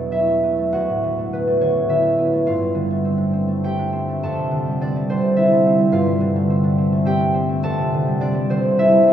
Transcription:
Already playing: E2 B2 F#3 A3 B3 D4 A4 D5
0.11 F#3 E4 E5
0.26 A3
0.43 B3
0.58 A3
0.72 D2 F#4 F#5
0.89 A2
1.03 D3
1.18 A3
1.33 B3 B4
1.47 A3
1.61 D3 C#4 C#5
1.76 A2
1.89 D3 E4 E5
2.04 A3
2.18 B3
2.33 A3
2.46 G2 F4 F5
2.62 G3
2.75 D3
2.90 A3
3.05 C4
3.18 D4
3.33 C4
3.48 A3
3.64 C4 G4 G5
3.79 D4
3.93 C4
4.09 A3
4.23 F2 A4 A5
4.38 C3
4.51 D3
4.68 G3
4.81 C4 D4 D5
4.96 G3
5.09 D3 C4 C5
5.22 C3
5.36 D3 E4 E5
5.52 G3
5.67 C4
5.79 G3
5.92 G2 F4 F5
6.06 G3
6.20 D3
6.36 A3
6.50 C4
6.64 D4
6.78 C4
6.92 A3
7.05 C4 G4 G5
7.20 D4
7.34 C4
7.49 A3
7.63 F2 A4 A5
7.79 C3
7.94 D3
8.07 G3
8.20 C4 D4 D5
8.34 G3
8.50 D3 C4 C5
8.65 C3
8.78 D3 E4 E5
8.92 G3
9.07 C4

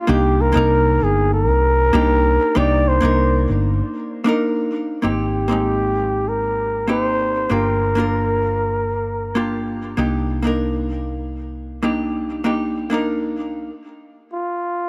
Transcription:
Already playing: F4
0.07 C2 A#3 D4 D#4 G4
0.41 A#4
0.52 C2 A#3 D4 D#4
0.57 A#4
1.01 G1 G#4
1.34 A#4
1.48 C2
1.93 C2 A#3 D4 D#4 G4
2.55 C2 A#3 D4 D#4 G4 D5
2.88 C5
3.01 C2 A#3 D4 D#4
3.05 A#4
3.49 G1
4.24 A#3 D4 D#4
4.29 A#4
5.02 G#1 A#3 C4 D#4 G4
5.48 A#3 C4 D#4
5.52 G#3
6.29 A#4
6.87 A#3 C4 D#4 G4 C5
7.49 G1 A#3 D4 F4 G4 A#4
7.95 A#3 D4 F4
8.00 A#4
9.35 A#3 D4 F4 G4
9.97 C2 A#3 D4 D#4 G4
10.42 A#3 D4 D#4
10.47 A#4
11.82 A#3 D4 D#4 G4
12.44 A#3 D4 D#4 G4
12.90 A#3 D4 D#4
12.94 A#4
14.33 F4

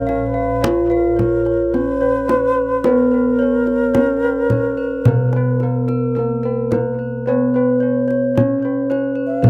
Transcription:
Already playing: A#1 C#4 A#4 F5
0.07 C#5 F5, kendang slap
0.26 B4
0.34 F5
0.61 F4 C#5 F5, kendang low
0.90 B4 F5, kendang slap
0.95 A#4
1.16 C#5, kendang slap, kendang low
1.45 C#5, kendang slap
1.74 B3 C#4 B4 C#5, kendang slap
2.01 B4 C#5
2.28 B4 C#5, kendang high
2.55 B4
2.83 B3 A#4 B4 C#5, kendang high
3.11 B4
3.39 C#5
3.66 C#5, kendang slap
3.94 B3 C#4 C#5, kendang high, kendang low
4.23 B4 C#5
4.50 B4 C#5, kendang slap, kendang low
4.77 B4
5.05 B2 B3 A#4 B4, kendang low
5.33 B4, kendang slap
5.60 A#4, kendang slap
5.88 A#4, kendang slap
6.15 A#3 B3 A#4, kendang slap
6.43 A#4 B4
6.71 A#4 B4, kendang high, kendang low
6.99 B4
7.26 B3 B4 C#5
7.54 B4
7.80 C#5
8.08 C#5, kendang slap
8.36 B3 C#4 C#5, kendang high, kendang low
8.62 B4 C#5
8.90 B4 C#5, kendang slap
9.15 B4
9.27 F5
9.43 B2 B3 A#4 B4, kendang low

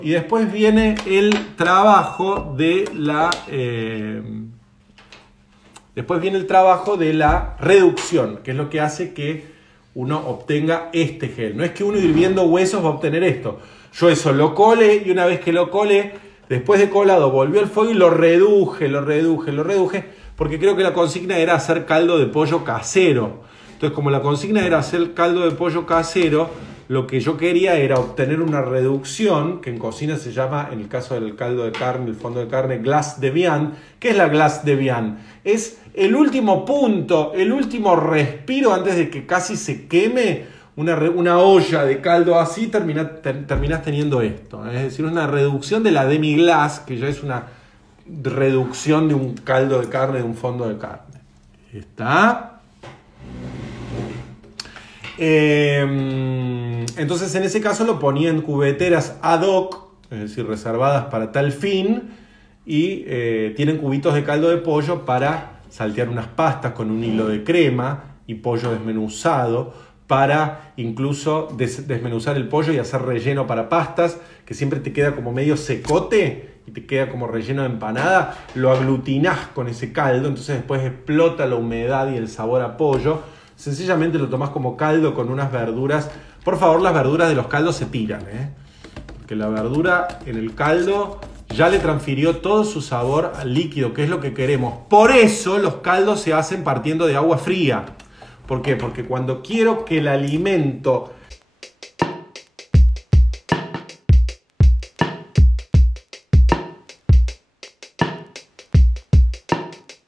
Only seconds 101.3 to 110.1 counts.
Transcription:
101.63 closed hi-hat
101.83 closed hi-hat
101.99 cross-stick, closed hi-hat
102.36 closed hi-hat
102.59 closed hi-hat
102.74 kick, closed hi-hat
102.96 closed hi-hat
103.13 kick, closed hi-hat
103.33 closed hi-hat
103.49 cross-stick, closed hi-hat
103.74 cross-stick
103.89 closed hi-hat
104.09 kick, closed hi-hat
104.29 closed hi-hat
104.60 kick, closed hi-hat
104.83 closed hi-hat
104.99 cross-stick, closed hi-hat
105.35 kick, closed hi-hat
105.59 closed hi-hat
105.74 kick, closed hi-hat
105.96 closed hi-hat
106.13 closed hi-hat
106.33 kick, closed hi-hat
106.49 cross-stick, closed hi-hat
106.89 closed hi-hat
107.09 kick, closed hi-hat
107.28 closed hi-hat
107.63 closed hi-hat
107.83 closed hi-hat
107.99 cross-stick, closed hi-hat
108.36 closed hi-hat
108.59 closed hi-hat
108.74 kick, closed hi-hat
108.96 closed hi-hat
109.13 kick, closed hi-hat
109.34 closed hi-hat
109.49 cross-stick, closed hi-hat
109.72 closed hi-hat
109.89 closed hi-hat

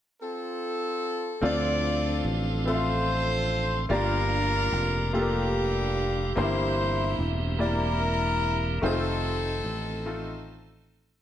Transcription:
0.22 C4 F4 A4
1.41 D2 D3 F3 C4 D4 F4 A4 D5
2.25 A1
2.66 C4 F4 A4 C5 E5
2.74 F5
3.89 G1 G2 F3 A#3 D4 F4 G4 A#4 D5
3.97 G4
4.72 F1
5.13 A#3 D4 F4 G4 A4
5.21 A#4
6.36 G1 G2 D3 A#3 C4 D4 E4 G4 C5
6.43 E3 E4
7.19 E1
7.58 A#3 E4 G4 A#4 D5
7.63 E4
8.82 F1 D#3 A3 C4 D#4 F4 A4 C5
9.65 A1
10.06 A3 D#4 F4 A4

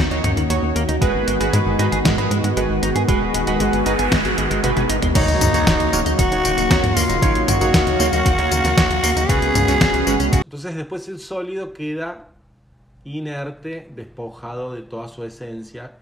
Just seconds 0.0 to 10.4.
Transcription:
Already playing: D#3 A#3 C#4 F#4
0.11 D#2 D#4 F#4 C#5, closed hi-hat
0.24 D#2 D#3, closed hi-hat, mid tom
0.37 D#2 D#3, closed hi-hat
0.50 D#2 D#3 D#4 F#4 C#5, closed hi-hat
0.63 D#2
0.76 D#2 A#3, closed hi-hat
0.89 D#2 D#4, closed hi-hat
1.01 G#1 G#3 B3 F#4 G#4 B4, kick, closed hi-hat
1.14 G#1
1.27 G#1 G#3, closed hi-hat
1.40 G#1 G#3 F#4 G#4 B4, closed hi-hat
1.53 G#2 G#3, closed hi-hat, mid tom
1.66 G#1
1.79 G#2 D#4 F#4 G#4 B4, closed hi-hat
1.92 G#1 G#4, closed hi-hat
2.05 G#2 G#3, kick, snare, closed hi-hat
2.18 G#2 F#4 G#4 B4, closed hi-hat
2.31 G#2 G#3, closed hi-hat
2.44 G#2 G#3, closed hi-hat
2.57 G#1 G#3 F#4 G#4 B4, closed hi-hat
2.70 G#1
2.82 G#1 D#4, closed hi-hat
2.95 G#2 G#4, closed hi-hat
3.08 D#1 G#3 F#4 G#4 B4, kick, closed hi-hat, noise sweep
3.21 D#1
3.34 D#1 G#3, closed hi-hat
3.47 D#1 G#3 F#4 G#4 B4, closed hi-hat
3.60 G#1 G#3, closed hi-hat
3.73 G#1, closed hi-hat
3.86 G#1 D#4 F#4 G#4 B4, closed hi-hat
3.99 G#1 G#4, closed hi-hat
4.12 G#1 G#3, kick, snare, closed hi-hat
4.25 G#1 F#4 G#4 B4, closed hi-hat
4.38 G#1 G#3, closed hi-hat
4.51 G#1 G#3, closed hi-hat
4.63 G#1 G#3 F#4 G#4 B4, closed hi-hat, high tom
4.77 G#1 F#4 G#4 B4, closed hi-hat, high tom
4.89 G#1 D#4, closed hi-hat
5.02 G#1 G#3, closed hi-hat, mid tom
5.15 D#2 C#3 D#3 F#3 A#3 D#4 F#4 C#5, kick, closed hi-hat, crash, tambourine, impact
5.28 D#2, closed hi-hat
5.41 D#2 D#3, closed hi-hat, mid tom, tambourine
5.54 D#2 D#3 D#4 F#4 C#5, closed hi-hat, tambourine
5.67 D#1 D#3, kick, snare, closed hi-hat, tambourine
5.80 D#2, closed hi-hat
5.93 D#1 A#3 D#4 F#4 C#5, tambourine
6.06 D#2 D#4, closed hi-hat, tambourine
6.19 D#1 D#3 F#4, kick, closed hi-hat, tambourine
6.32 D#1 D#4 F#4 C#5, closed hi-hat
6.45 D#1 D#3, closed hi-hat, tambourine
6.58 D#1 D#3, closed hi-hat, tambourine
6.70 D#2 D#3 D#4 F#4 C#5, kick, snare, closed hi-hat, tambourine
6.83 D#2, closed hi-hat, mid tom
6.96 D#2 A#3 F4, open hi-hat, tambourine
7.09 D#1 D#4, closed hi-hat, tambourine
7.22 A#1 D#3 D#4 F#4 C#5 F5, kick, closed hi-hat, tambourine
7.35 A#1, closed hi-hat
7.48 A#1 D#3 F#4, closed hi-hat, mid tom, tambourine
7.61 A#1 D#3 D#4 F#4 C#5, closed hi-hat, tambourine
7.74 D#2 D#3, kick, snare, closed hi-hat, tambourine
7.87 D#2, closed hi-hat
8.00 D#2 A#3 D#4 F#4 C#5, tambourine
8.13 D#2 D#4, closed hi-hat, tambourine
8.26 D#2 D#3, kick, closed hi-hat, tambourine
8.39 D#2 D#4 F#4 C#5, closed hi-hat
8.51 D#2 D#3, closed hi-hat, tambourine
8.64 D#2 D#3, snare, closed hi-hat, tambourine
8.77 D#2 D#3 D#4 F#4 C#5, kick, snare, closed hi-hat, tambourine
8.90 D#2, closed hi-hat
9.03 D#2 A#3, open hi-hat, tambourine
9.16 D#2 D#4, closed hi-hat, tambourine
9.29 C#2 C#3 G#3 B3 C#4 F#4 G#4 B4, kick, closed hi-hat, tambourine
9.42 C#2, closed hi-hat
9.55 C#2 C#3, closed hi-hat, mid tom, tambourine
9.68 C#2 C#3 C#4 F#4 B4, closed hi-hat, tambourine
9.81 G#1 C#3, kick, snare, closed hi-hat, tambourine
9.94 C#2, closed hi-hat
10.07 G#1 G#3 C#4 F#4 B4, tambourine
10.20 C#2 C#4, closed hi-hat, tambourine
10.33 G#1 C#3 F#4, kick, closed hi-hat, tambourine

